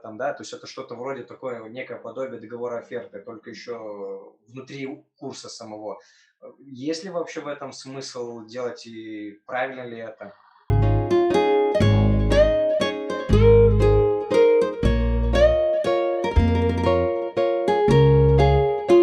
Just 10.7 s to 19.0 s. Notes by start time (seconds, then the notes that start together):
Already playing: G#1 C#3 G#4
10.82 C#4 D#4 F4
11.11 F4
11.30 C#4 D#4 F4 G#4
11.75 D#5
11.80 G#1 G#3 C#5
12.30 C#4 D#4 G#4 D#5
12.80 C#4 D#4 G#4 C#5
13.10 C5
13.29 G#1 G#3 A#4
13.80 D#4 G#4 C5
14.31 D#4 G#4 A#4 C5
14.61 C5
14.83 A#1 A#3 C#5
15.33 F4 A#4 C#5 D#5
15.84 F4 A#4 C#5
16.24 A#4
16.31 A#4
16.36 F2 A#3 A#4
16.48 A#4
16.55 A#4
16.62 A#4
16.69 A#4
16.77 A#4
16.83 F4 A#4 C#5
17.37 F4 A#4 C#5
17.68 G#4
17.88 C#2 C#4 A#4
18.38 G#4 C#5 F5
18.89 F4 G#4 C#5 F5